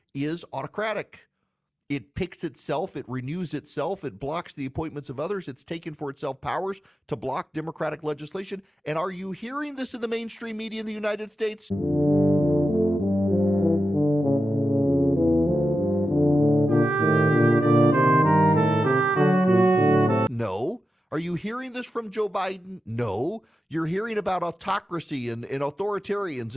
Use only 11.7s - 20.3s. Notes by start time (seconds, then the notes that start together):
11.76 F2 D3
12.07 G2
12.39 F2
12.69 F2 A3
13.00 G2 G3
13.30 F3
13.61 E3
13.92 D3
14.23 A2 C#3
14.54 C#3
14.85 F2
15.16 E2 E3
15.46 D2 F3
15.77 G2
16.08 F2 D3
16.38 A2
16.69 A#2 D3 G4
16.99 A2 D#3
17.31 A#2 D3
17.61 A#2 D3 D5
17.92 C3 D#3 C5
18.23 G2 A#4
18.54 A2 A4
18.84 C3 G4
19.15 D3 F#3 F#4
19.46 A#2 F#4
19.77 A2 D3
20.08 C3 A4